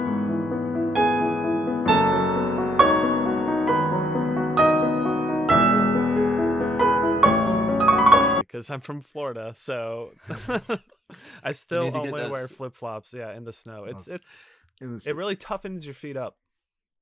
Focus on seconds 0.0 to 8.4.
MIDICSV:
0, 0, Header, 1, 2, 480
1, 0, Start_track
1, 0, Key_signature, 4, "major"
1, 0, Tempo, 909091
1, 998, Time_signature, 4, 2, 24, 8
1, 2912, Tempo, 879765
1, 4492, End_track
2, 0, Start_track
2, 0, Title_t, "Grand piano"
2, 0, Program_c, 0, 0
2, 0, Control_c, 0, 64, 127
2, 0, Note_on_c, 0, 32, 56
2, 0, Note_on_c, 0, 44, 66
2, 0, Note_on_c, 0, 52, 53
2, 0, Note_on_c, 0, 59, 54
2, 0, Note_on_c, 0, 64, 47
2, 0, Note_on_c, 0, 71, 61
2, 0, Note_on_c, 0, 73, 74
2, 0, Note_on_c, 0, 83, 79
2, 0, Note_on_c, 0, 85, 99
2, 35, Note_off_c, 0, 44, 0
2, 35, Note_on_c, 0, 44, 52
2, 104, Note_off_c, 0, 59, 0
2, 151, Note_off_c, 0, 52, 0
2, 151, Note_on_c, 0, 52, 48
2, 248, Note_off_c, 0, 71, 0
2, 267, Note_off_c, 0, 83, 0
2, 271, Note_on_c, 0, 59, 51
2, 342, Note_off_c, 0, 52, 0
2, 396, Note_off_c, 0, 64, 0
2, 396, Note_on_c, 0, 64, 48
2, 463, Note_off_c, 0, 59, 0
2, 504, Note_on_c, 0, 80, 94
2, 509, Note_on_c, 0, 68, 67
2, 513, Note_on_c, 0, 59, 56
2, 587, Note_off_c, 0, 64, 0
2, 636, Note_on_c, 0, 52, 52
2, 706, Note_off_c, 0, 59, 0
2, 761, Note_on_c, 0, 64, 48
2, 829, Note_off_c, 0, 52, 0
2, 883, Note_on_c, 0, 59, 53
2, 953, Note_off_c, 0, 64, 0
2, 976, Note_off_c, 0, 68, 0
2, 979, Note_off_c, 0, 44, 0
2, 980, Note_on_c, 0, 42, 66
2, 991, Note_on_c, 0, 81, 101
2, 995, Note_off_c, 0, 80, 0
2, 997, Note_on_c, 0, 30, 66
2, 998, Note_on_c, 0, 69, 76
2, 1001, Note_off_c, 0, 59, 0
2, 1007, Control_c, 0, 64, 0
2, 1008, Note_off_c, 0, 73, 0
2, 1011, Note_off_c, 0, 85, 0
2, 1012, Note_off_c, 0, 32, 0
2, 1102, Control_c, 0, 64, 127
2, 1126, Note_on_c, 0, 54, 54
2, 1247, Note_on_c, 0, 59, 48
2, 1314, Note_off_c, 0, 54, 0
2, 1362, Note_on_c, 0, 66, 53
2, 1433, Note_off_c, 0, 59, 0
2, 1455, Note_off_c, 0, 69, 0
2, 1473, Note_off_c, 0, 81, 0
2, 1475, Note_on_c, 0, 85, 112
2, 1480, Note_on_c, 0, 73, 89
2, 1483, Note_on_c, 0, 63, 61
2, 1550, Note_off_c, 0, 66, 0
2, 1601, Note_on_c, 0, 59, 50
2, 1669, Note_off_c, 0, 63, 0
2, 1721, Note_on_c, 0, 66, 52
2, 1787, Note_off_c, 0, 59, 0
2, 1836, Note_on_c, 0, 63, 56
2, 1907, Note_off_c, 0, 66, 0
2, 1920, Note_off_c, 0, 42, 0
2, 1929, Note_off_c, 0, 30, 0
2, 1931, Note_off_c, 0, 73, 0
2, 1940, Note_on_c, 0, 83, 84
2, 1947, Note_on_c, 0, 71, 64
2, 1950, Note_off_c, 0, 85, 0
2, 1951, Note_on_c, 0, 51, 51
2, 2024, Note_off_c, 0, 63, 0
2, 2069, Note_on_c, 0, 54, 56
2, 2142, Note_off_c, 0, 51, 0
2, 2191, Note_on_c, 0, 59, 57
2, 2262, Note_off_c, 0, 54, 0
2, 2305, Note_on_c, 0, 66, 58
2, 2383, Note_off_c, 0, 59, 0
2, 2408, Note_off_c, 0, 71, 0
2, 2414, Note_on_c, 0, 87, 112
2, 2423, Note_on_c, 0, 75, 86
2, 2425, Note_off_c, 0, 83, 0
2, 2425, Note_on_c, 0, 63, 63
2, 2500, Note_off_c, 0, 66, 0
2, 2546, Note_on_c, 0, 59, 54
2, 2621, Note_off_c, 0, 63, 0
2, 2668, Note_on_c, 0, 66, 52
2, 2741, Note_off_c, 0, 59, 0
2, 2791, Note_on_c, 0, 63, 56
2, 2862, Note_off_c, 0, 66, 0
2, 2886, Note_off_c, 0, 75, 0
2, 2897, Note_on_c, 0, 88, 115
2, 2902, Note_on_c, 0, 28, 70
2, 2903, Note_off_c, 0, 87, 0
2, 2903, Note_on_c, 0, 76, 95
2, 2909, Note_on_c, 0, 40, 73
2, 2911, Note_off_c, 0, 63, 0
2, 2920, Control_c, 0, 64, 0
2, 3017, Control_c, 0, 64, 127
2, 3026, Note_on_c, 0, 56, 54
2, 3149, Note_on_c, 0, 59, 59
2, 3221, Note_off_c, 0, 56, 0
2, 3266, Note_on_c, 0, 68, 61
2, 3342, Note_off_c, 0, 59, 0
2, 3384, Note_on_c, 0, 64, 58
2, 3459, Note_off_c, 0, 68, 0
2, 3507, Note_on_c, 0, 59, 60
2, 3578, Note_off_c, 0, 64, 0
2, 3603, Note_off_c, 0, 76, 0
2, 3610, Note_on_c, 0, 83, 97
2, 3618, Note_on_c, 0, 71, 79
2, 3621, Note_off_c, 0, 88, 0
2, 3622, Note_on_c, 0, 68, 60
2, 3698, Note_off_c, 0, 59, 0
2, 3737, Note_on_c, 0, 64, 60
2, 3815, Note_off_c, 0, 68, 0
2, 3839, Note_off_c, 0, 28, 0
2, 3843, Note_off_c, 0, 40, 0
2, 3843, Note_off_c, 0, 71, 0
2, 3848, Note_on_c, 0, 85, 103
2, 3853, Note_on_c, 0, 73, 75
2, 3856, Note_off_c, 0, 83, 0
2, 3859, Note_on_c, 0, 33, 67
2, 3861, Note_off_c, 0, 64, 0
2, 3874, Control_c, 0, 64, 0
2, 3945, Control_c, 0, 64, 127
2, 3976, Note_on_c, 0, 54, 53
2, 4095, Note_on_c, 0, 61, 63
2, 4138, Note_off_c, 0, 73, 0
2, 4156, Note_off_c, 0, 85, 0
2, 4160, Note_on_c, 0, 87, 96
2, 4174, Note_off_c, 0, 54, 0
2, 4203, Note_on_c, 0, 85, 89
2, 4209, Note_off_c, 0, 87, 0
2, 4226, Note_on_c, 0, 66, 59
2, 4253, Note_off_c, 0, 85, 0
2, 4259, Note_on_c, 0, 83, 94
2, 4295, Note_off_c, 0, 61, 0
2, 4302, Note_on_c, 0, 85, 91
2, 4304, Note_off_c, 0, 83, 0
2, 4324, Note_off_c, 0, 85, 0
2, 4332, Note_on_c, 0, 85, 118
2, 4342, Note_on_c, 0, 73, 86
2, 4345, Note_on_c, 0, 61, 61
2, 4422, Note_off_c, 0, 66, 0
2, 4471, Note_on_c, 0, 54, 62
2, 4492, Note_off_c, 0, 33, 0
2, 4492, Note_off_c, 0, 54, 0
2, 4492, Note_off_c, 0, 61, 0
2, 4492, Note_off_c, 0, 73, 0
2, 4492, Note_off_c, 0, 85, 0
2, 4492, End_track
0, 0, End_of_file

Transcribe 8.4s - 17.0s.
Because I'm from Florida, so I still need to get only wear flip flops. Yeah, in the snow. It's Those- it's In this, it really toughens your feet up,